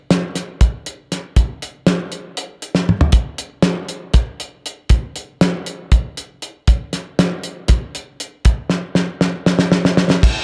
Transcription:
0.11 snare, closed hi-hat
0.35 snare, closed hi-hat
0.61 kick, closed hi-hat
0.86 closed hi-hat
1.12 snare, closed hi-hat
1.36 kick, closed hi-hat
1.62 closed hi-hat
1.87 snare, closed hi-hat
2.12 closed hi-hat
2.37 closed hi-hat
2.62 closed hi-hat
2.75 snare
2.89 mid tom
3.01 floor tom
3.12 kick, closed hi-hat
3.38 closed hi-hat
3.62 snare, closed hi-hat
3.89 closed hi-hat
4.14 kick, snare, closed hi-hat
4.40 closed hi-hat
4.66 closed hi-hat
4.89 kick, closed hi-hat
5.16 closed hi-hat
5.41 snare, closed hi-hat
5.66 closed hi-hat
5.92 kick, closed hi-hat
6.17 closed hi-hat
6.42 closed hi-hat
6.67 kick, closed hi-hat
6.93 snare, closed hi-hat
7.19 snare, closed hi-hat
7.43 closed hi-hat
7.68 kick, snare, closed hi-hat
7.95 closed hi-hat
8.20 closed hi-hat
8.45 kick, closed hi-hat
8.70 snare
8.95 snare
9.21 snare
9.46 snare
9.59 snare
9.72 snare
9.85 snare
9.97 snare
10.10 snare
10.23 kick, crash

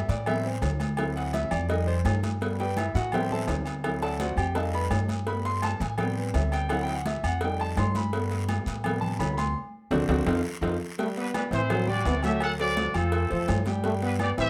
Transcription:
0.08 A2 D5, cowbell, high conga, short guiro
0.26 G3 B3 C4 E5, cowbell, high conga, low conga, low agogo, long guiro
0.44 C5, high conga
0.61 D2, cowbell, high conga, low timbale, low agogo, short guiro
0.80 cowbell, high conga, low agogo, short guiro
0.97 F#3 C4 E4, cowbell, high conga, low agogo, long guiro
1.16 F#5, cowbell, high conga
1.33 E5, cowbell, high conga, low timbale, low agogo, short guiro
1.51 F2 D5, high conga, low agogo, short guiro
1.69 G3 A3 D#4 D#5, cowbell, high conga, long guiro
1.87 C5, high conga, low agogo
2.05 G2, cowbell, high conga, low timbale, low agogo, short guiro
2.23 cowbell, high conga, short guiro
2.41 G3 A3 B3, cowbell, high conga, long guiro
2.59 G4 B4 D5 G5, cowbell, high conga
2.77 E4 E5, cowbell, high conga, low timbale, low agogo, short guiro
2.94 A2 F#4 F#5, cowbell, high conga, short guiro
3.12 G3 B3 C4 G4 C5 E5 G5, cowbell, high conga, low conga, low agogo, long guiro
3.30 A4 C5 E5 A5, high conga, low conga
3.48 D2, cowbell, high conga, low timbale, low agogo, short guiro
3.65 cowbell, low agogo, short guiro
3.84 F#3 C4 E4, cowbell, high conga, low agogo, long guiro
4.02 A4 D5 F#5 A5, cowbell, high conga
4.20 F#4 C5 D5 F#5, cowbell, high conga, low timbale, low agogo, short guiro
4.37 F2 G4 G5, high conga, low agogo, short guiro
4.55 G3 A3 D#4 A4 D#5 F5 A5, cowbell, high conga, long guiro
4.73 B4 B5, high conga, low agogo
4.90 G2, cowbell, high conga, low timbale, low agogo, short guiro
5.08 cowbell, high conga, short guiro
5.27 G3 A3 B3 B5, cowbell, high conga, long guiro
5.45 C6, cowbell, high conga
5.62 A5, cowbell, high conga, low timbale, low agogo, short guiro
5.80 A2 G#5, cowbell, high conga, short guiro
5.98 G3 B3 C4 G5, cowbell, high conga, low conga, low agogo, long guiro
6.16 B4, high conga
6.34 D2 E5, cowbell, high conga, low timbale, low agogo, short guiro
6.52 G5, cowbell, low agogo, short guiro
6.69 F#3 C4 E4 F#5, cowbell, high conga, low agogo, long guiro
6.83 G5
6.88 cowbell, high conga
6.94 F#5
7.06 E5, cowbell, high conga, low timbale, low agogo, short guiro
7.23 F2 F#5, high conga, low agogo, short guiro
7.41 G3 A3 D#4 G5, cowbell, high conga, long guiro
7.59 A5, high conga, low agogo
7.76 G2 C6, cowbell, high conga, low timbale, low agogo, short guiro
7.95 B5, cowbell, high conga, short guiro
8.13 G3 A3 B3, cowbell, long guiro
8.31 cowbell, high conga
8.49 cowbell, high conga, low timbale, low agogo, short guiro
8.66 A2, cowbell, high conga, short guiro
8.84 C3 G3 B3, cowbell, high conga, low conga, low agogo, long guiro
9.01 A5, high conga, low conga
9.19 D2 B5, cowbell, high conga, low timbale, low agogo, short guiro
9.33 B5
9.37 C6, cowbell, high conga, low agogo, short guiro
9.91 D2 C4 D4 F#4, cowbell, low conga, high timbale, long guiro
10.08 D2 C4 D4 F#4, cowbell, low conga, high timbale, long guiro
10.26 F2 C4 D#4 F4, cowbell, low conga, high timbale, long guiro
10.61 F2 C4 D#4 F4, cowbell, low conga, high timbale, long guiro
10.98 G3 A3 G4 G5, cowbell, high conga
11.17 B3 D4 B4, cowbell, high conga
11.34 B3 D4 B4 D5, cowbell, high conga, low timbale, low agogo, short guiro
11.51 A2 E3 C4 E4 C5 E5, cowbell, high conga, short guiro
11.70 F#3, cowbell, high conga, low conga, low agogo, long guiro
11.87 G3 F#4 G4 D5 G5, high conga, low conga
12.05 D2 B3 C4 C5 E5, cowbell, high conga, low timbale, low agogo, short guiro
12.23 F#3 A3 F#4 G4 E5 F#5, cowbell, high conga, low agogo, short guiro
12.40 A4 F#5, cowbell, low agogo, long guiro
12.58 F#3 A3 F#4 A4 C5 D5, cowbell, high conga
12.77 cowbell, high conga, low timbale, low agogo, short guiro
12.94 F2 F3 C4 F4 A4 F5, high conga, low agogo, short guiro
13.12 cowbell, high conga, long guiro
13.30 F2 F3 A3 A4 C5, high conga, low agogo
13.48 G2, cowbell, high conga, low timbale, low agogo, short guiro
13.65 G3 G4 G5, cowbell, high conga, short guiro
13.84 G3 A3 G4 G5, cowbell, high conga, long guiro
14.01 B3 D4 B4, cowbell, high conga
14.19 B3 G4 B4 D5, cowbell, high conga, low timbale, low agogo, short guiro
14.37 A2 E3 C4 G4 C5 E5, cowbell, high conga, short guiro

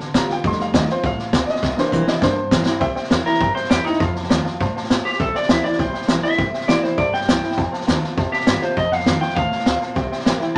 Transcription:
Already playing: D3
0.00 muted upright bass stroke
0.14 G2 G3 B3 F4 A#5, kick, snare, hi-hat pedal
0.29 B3 F4 G5, muted upright bass stroke, snare
0.44 F2 G3 A3 D#4 C6, kick, snare
0.51 snare
0.59 F5, snare
0.73 D#2 D#3 A3 C4 F4 D#5, kick, snare, hi-hat pedal
0.89 C4 F4 C5, muted upright bass stroke, snare
1.03 C2 A2 F5, kick, snare
1.18 muted upright bass stroke, snare
1.33 D2 A#2, kick, snare, hi-hat pedal
1.46 D5, muted upright bass stroke, snare
1.50 D#5
1.55 snare
1.63 C2 C3, kick, snare
1.77 E3 A#3 D4 C5, snare
1.92 A#1 E3 A#3 C4 E4, kick, hi-hat pedal
2.07 C4 E4 D#5, muted upright bass stroke, snare
2.21 G1 G2 E3 A#3 D4 C5, kick, snare
2.36 muted upright bass stroke
2.51 A1 E3 A#3 C4 E4, kick, snare, hi-hat pedal
2.66 C4 E4, muted upright bass stroke, snare
2.80 C2 C3 C5 E5 G5, kick, snare
2.95 C5 E5 G5, snare
3.03 snare
3.10 E2 E3 A#3 C4 E4 C5 E5 G5, snare, hi-hat pedal
3.25 C4 E4 A#4 C5 E5 G5, muted upright bass stroke, snare
3.34 snare
3.40 G2 C5 E5 G5, kick, snare
3.55 C5 E5 G5, snare
3.63 snare
3.69 E2 E3 A#3 C4 E4 G4 C5 E5 G5, snare, hi-hat pedal
3.84 C4 D#4 E4 C5 E5 G5, snare
3.93 snare
3.99 F2 F4 C5 F5 A5, kick, snare
4.15 C5 F5 A5, snare
4.23 snare
4.29 D#2 D#3 A3 C4 F4 C5 F5 A5, snare, hi-hat pedal
4.44 C4 F4 C5 F5 A5, snare
4.60 G2 A2 C5 F5 A5, kick, snare
4.76 C5 F5 A5, snare
4.84 snare
4.90 A2 A#2 C5 F5 A5, snare, hi-hat pedal
5.05 G4 C5 F5 C6, snare
5.12 snare
5.19 C2 C3 A4 C5 E5 G5, kick, snare
5.34 C5 D5 E5 G5, muted upright bass stroke, snare
5.42 snare
5.49 D2 E3 A#3 C4 E4 C5 E5 G5, snare, hi-hat pedal
5.64 C4 E4 C5 D5 E5 G5, snare
5.72 snare
5.79 C2 G2 C5 E5 G5, kick, snare
5.93 C5 E5 G5, muted upright bass stroke, snare
6.01 snare
6.08 A#1 E3 A#3 C4 E4 C5 E5 G5, snare, hi-hat pedal
6.23 C4 E4 C5 E5 G5, snare
6.31 snare
6.38 G1 C3 C5 E5 G5, kick, snare
6.53 C5 E5 G5, snare
6.61 snare
6.68 A1 E3 A#3 C4 E4 C5 D5 E5 G5, snare, hi-hat pedal
6.83 C4 E4 C5 E5 G5, muted upright bass stroke, snare
6.98 G2 C5 D5 E5 A5, kick, snare
7.13 C5 E5 G5, snare
7.21 snare
7.28 C2 E3 A#3 C4 E4 C5 E5 G5, snare, hi-hat pedal
7.43 C4 E4 C5 E5 G5, muted upright bass stroke, snare
7.51 snare
7.57 F2 C5 F5 A5, kick, snare
7.72 C5 F5 A5, snare
7.81 snare
7.87 D#2 D#3 A3 C4 F4 C5 F5 A5, snare, hi-hat pedal
8.02 C4 F4 C5 F5 A5, muted upright bass stroke, snare
8.17 F2 C3 C5 F5 A5, kick, snare
8.32 G4 C5 F5 A5, muted upright bass stroke, snare
8.40 snare
8.46 G2 D#3 A3 C4 F4 C5 F5, snare, hi-hat pedal
8.62 C4 F4 C5 F5 A5, snare
8.76 F2 A2 C5 D#5 F5 A5, kick, snare
8.91 C5 F5 A5, muted upright bass stroke, snare
8.99 snare
9.05 F2 D#3 A3 C4 F4 C5 F5 A5, snare, hi-hat pedal
9.21 C4 F4 C5 F5 G5 C6, muted upright bass stroke, snare
9.29 snare
9.35 D#2 A2 C5 F5 A5, kick, snare
9.51 C5 F5 A5, snare
9.59 snare
9.66 D2 A#2 C5 F5 A5, snare, hi-hat pedal
9.81 C5 F5 A5, snare
9.95 C2 C3 C5 E5 G5, kick, snare
10.11 C5 E5 G5, snare
10.19 snare
10.25 A1 E3 A#3 C4 E4 C5 E5 G5, snare, hi-hat pedal
10.40 C4 E4 C5 E5 G5, muted upright bass stroke, snare

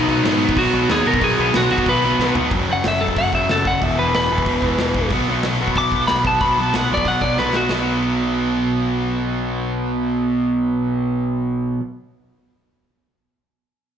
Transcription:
Already playing: B2 D#3 F#3 B3 D#4
0.07 B1 B2 F#3 B3, crash
0.23 G#2 B2 F#3 B3, snare, crash
0.39 B2 F#3 B3, crash
0.49 kick
0.54 B1 B2 D#3 F#3 B3 D#4, kick, crash
0.58 F#4
0.72 B1 B2 F#3 B3, crash
0.88 D#2 B2 F#3 B3 G#4, snare, crash
1.05 B2 F#3 B3 A#4, crash
1.14 kick
1.20 B1 B2 D#3 F#3 B3 D#4, kick, crash
1.24 G#4
1.38 B1 B2 F#3 B3, crash
1.54 B1 B2 F#3 B3 F#4, snare, crash
1.71 B1 B2 F#3 B3 F#4, crash
1.78 kick
1.85 B1 B2 D#3 F#3 B3 D#4, kick, crash
1.89 B3 B4
2.02 B1 B2 F#3 B3, crash
2.19 B1 B2 F#3, snare
2.24 B3
2.35 B1 B2 F#3 B3, floor tom
2.51 F#1 F#2, kick, open hi-hat
2.55 C#3 F#3
2.69 F#1 F#2 C#3 F#3
2.73 F#5
2.84 F#1 F#2 C#3 F#3, snare, open hi-hat
2.88 E5
3.01 F#1 F#2 C#3 F#3 A4
3.08 kick
3.17 F#1 F#2 C#3 F#3 F#5, kick, open hi-hat
3.33 F#1 F#2 C#3 F#3 E5, kick
3.49 F#1 F#2 C#3 F#3 A4, snare, open hi-hat
3.65 F#2 C#3 F#3 F#5, kick
3.82 E1 E2 B2 E3 E5, kick, open hi-hat
3.99 E1 E2 B2 E3 B4
4.14 E1 E2 B2 E3 B4, snare, open hi-hat
4.31 E1 E2 B2 E3
4.38 kick
4.46 E1 E2 B2 E3, kick, open hi-hat
4.62 E1 E2 B2 E3, kick
4.78 E1 E2 B2 E3, snare, open hi-hat
4.94 B2 E3, kick
4.99 E2
5.10 B1 B2 F#3, kick, open hi-hat
5.14 B3
5.28 B1 B2 F#3 B3
5.43 B1 B2 F#3, snare, open hi-hat
5.47 B3
5.61 B1 B2 F#3 B3
5.68 kick
5.76 B1 B2 F#3 B3 D6, kick, open hi-hat
5.92 B1 F#3 B3, kick
5.96 B2
6.07 B2 B5, snare, open hi-hat
6.12 B1 F#3 B3
6.25 B2 F#3 B3 A5, kick
6.40 B1 B2 F#3 B3 B5, kick, open hi-hat
6.58 B1 B2 F#3 B3 A5
6.73 B1 B2 F#3 B3 F#5, snare, open hi-hat
6.91 B1 B2 F#3 B3 D5
6.97 kick
7.05 B1 B2 F#3 B3 F#5, kick, open hi-hat
7.21 B1 B2 F#3 B3 D5, kick
7.37 B1 B2 F#3 B3 B4, snare
7.53 B2 F#3 B3 F#4, snare
7.69 B1 B2 F#3, snare, crash
7.74 B3

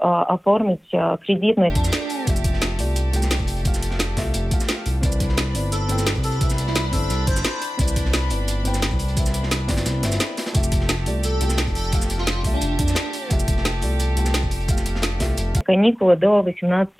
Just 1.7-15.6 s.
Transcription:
Already playing: A3 F4 G4 A4 D5 E5 F5 G5, downlifter
1.75 F2 D4, kick, closed hi-hat
1.84 snare, shaker
1.92 D4, snare, closed hi-hat, shaker
2.09 closed hi-hat, open hi-hat
2.25 F1 A3 F4 G4, kick, closed hi-hat, shaker
2.29 E5
2.36 shaker
2.44 kick, closed hi-hat
2.53 snare
2.62 snare, closed hi-hat, shaker
2.78 C2 A3 F4 G4 D5, closed hi-hat, open hi-hat
2.96 closed hi-hat, shaker
3.11 C2 A3 F4 G4 G5, closed hi-hat
3.22 snare, shaker
3.30 snare, closed hi-hat, shaker
3.39 F1, kick, closed hi-hat
3.47 closed hi-hat, open hi-hat
3.56 closed hi-hat
3.63 A3 F4 G4 F5, kick, closed hi-hat, shaker
3.74 snare, shaker
3.82 closed hi-hat
3.91 snare
3.99 snare, closed hi-hat, shaker
4.16 C2 A3 F4 G4 E5, kick, snare, closed hi-hat, open hi-hat
4.34 F1, closed hi-hat, shaker
4.50 A3 F4 G4 F5, kick, closed hi-hat
4.60 snare, shaker
4.69 snare, closed hi-hat, shaker
4.86 C2, closed hi-hat, open hi-hat
5.01 C2 C4 D4 E4 B4 D5 B5, kick, closed hi-hat, shaker
5.12 shaker
5.20 kick, closed hi-hat
5.29 snare
5.37 snare, closed hi-hat, shaker
5.54 G1 C4 E4 B4 D5, closed hi-hat, open hi-hat
5.72 A4, closed hi-hat, shaker
5.87 G1 C4 E4 B4 G5, closed hi-hat
5.98 snare, shaker
6.06 snare, closed hi-hat, shaker
6.15 C2, kick, closed hi-hat
6.23 A4, closed hi-hat, open hi-hat
6.32 closed hi-hat
6.39 C4 E4 B4 E5, kick, closed hi-hat, shaker
6.50 snare, shaker
6.58 closed hi-hat
6.67 E4, snare
6.76 snare, closed hi-hat, shaker
6.91 G1 C4 E4 A4 C5 D5, kick, closed hi-hat, open hi-hat
7.10 C2, closed hi-hat, shaker
7.27 G1 C5, kick, closed hi-hat
7.36 snare, shaker
7.45 snare, closed hi-hat, shaker
7.62 closed hi-hat, open hi-hat
7.77 C2 C4 E4 B4 D5, kick, closed hi-hat, shaker
7.88 shaker
7.96 kick, closed hi-hat
8.05 snare
8.13 snare, closed hi-hat, shaker
8.29 G1 C4 E4 B4 D5, closed hi-hat, open hi-hat
8.48 closed hi-hat, shaker
8.63 G1 C4 E4 B4 G5, closed hi-hat
8.74 snare, shaker
8.82 snare, closed hi-hat, shaker
8.91 C2, kick, closed hi-hat
8.99 closed hi-hat, open hi-hat
9.08 closed hi-hat
9.15 C4 E4 B4 E5, kick, closed hi-hat, shaker
9.26 snare, shaker
9.34 closed hi-hat
9.43 snare
9.51 snare, closed hi-hat, shaker
9.67 G1 C4 E4 B4 D5, kick, snare, closed hi-hat, open hi-hat
9.77 snare, closed hi-hat, shaker
9.86 C2, snare, closed hi-hat, shaker
10.01 G1 C4 E4 B4 E5, snare, closed hi-hat, shaker
10.12 snare, closed hi-hat, shaker
10.20 snare, closed hi-hat, shaker
10.37 snare, closed hi-hat, open hi-hat
10.46 snare, closed hi-hat
10.53 F1 A3 F4 G4 A4 E5, kick, closed hi-hat, shaker
10.63 shaker
10.72 kick, closed hi-hat
10.80 snare
10.89 snare, closed hi-hat, shaker
11.05 C2 A3 F4 G4 D5, closed hi-hat, open hi-hat
11.24 A4, closed hi-hat, shaker
11.39 C2 A3 F4 G4 G5, closed hi-hat
11.49 snare, shaker
11.58 snare, closed hi-hat, shaker
11.67 F1, kick, closed hi-hat
11.75 A4, closed hi-hat, open hi-hat
11.84 closed hi-hat
11.91 A3 F4 G4 F5, kick, closed hi-hat, shaker
12.01 snare, shaker
12.10 closed hi-hat
12.18 F4, snare
12.27 snare, closed hi-hat, shaker
12.42 C2 A3 F4 G4 E5, kick, closed hi-hat, open hi-hat
12.53 D4
12.61 F1, closed hi-hat, shaker
12.79 F2 D4, kick, closed hi-hat
12.88 snare, shaker
12.95 D4, snare, closed hi-hat, shaker
13.13 closed hi-hat, open hi-hat
13.29 F1 A3 F4 G4 E5, kick, closed hi-hat, shaker
13.39 shaker
13.48 kick, closed hi-hat
13.57 snare
13.65 snare, closed hi-hat, shaker
13.81 C2 A3 F4 G4 D5, closed hi-hat, open hi-hat
14.00 closed hi-hat, shaker
14.15 C2 A3 F4 G4 G5, closed hi-hat
14.25 snare, shaker
14.34 snare, closed hi-hat, shaker
14.43 F1, kick, closed hi-hat
14.51 closed hi-hat, open hi-hat
14.60 closed hi-hat
14.67 A3 F4 G4 F5, kick, closed hi-hat, shaker
14.77 snare, shaker
14.86 closed hi-hat
14.95 snare
15.02 snare, closed hi-hat, shaker
15.19 C2 A3 F4 G4 E5, kick, snare, closed hi-hat, open hi-hat
15.37 F1, closed hi-hat, shaker
15.53 A3 F4 G4 F5, kick, closed hi-hat

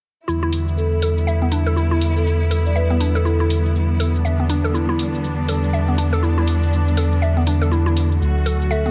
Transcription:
0.28 E2 D3 G3 B3 E4, cabasa
0.43 E4
0.53 open hi-hat, cabasa
0.68 cabasa
0.77 A4, cabasa
0.92 A4
1.02 A4, open hi-hat, cabasa
1.18 cabasa
1.27 E5, cabasa
1.42 B3
1.52 D4, open hi-hat, cabasa
1.66 A4, cabasa
1.76 E4, cabasa
1.91 E4
2.01 open hi-hat, cabasa
2.16 A4, cabasa
2.27 A4, cabasa
2.51 A4, open hi-hat, cabasa
2.66 D5, cabasa
2.76 B4 E5, cabasa
2.90 B3
3.00 D4, open hi-hat, cabasa
3.15 A4, cabasa
3.25 E4 A4, cabasa
3.40 E4 A4
3.50 open hi-hat, cabasa
3.66 cabasa
3.76 cabasa
4.00 A4, open hi-hat, cabasa
4.15 cabasa
4.25 D4 E5, cabasa
4.40 B3
4.49 D4, open hi-hat, cabasa
4.64 A4, cabasa
4.74 E4, cabasa
4.89 E4
4.99 open hi-hat, cabasa
5.14 cabasa
5.24 cabasa
5.49 A4, open hi-hat, cabasa
5.64 cabasa
5.73 E5, cabasa
5.88 B3
5.98 D4, open hi-hat, cabasa
6.13 A4, cabasa
6.23 E4, cabasa
6.38 E4
6.47 open hi-hat, cabasa
6.63 cabasa
6.73 cabasa
6.88 cabasa
6.97 A4, open hi-hat, cabasa
7.13 cabasa
7.22 E5, cabasa
7.37 B3
7.47 D4, open hi-hat, cabasa
7.62 A4, cabasa
7.71 E4, cabasa
7.86 E4, cabasa
7.97 open hi-hat, cabasa
8.12 cabasa
8.21 D2 F#3 A3 F#4, cabasa
8.46 A4, open hi-hat, cabasa
8.61 cabasa
8.71 A4 E5, cabasa
8.86 B3 A4

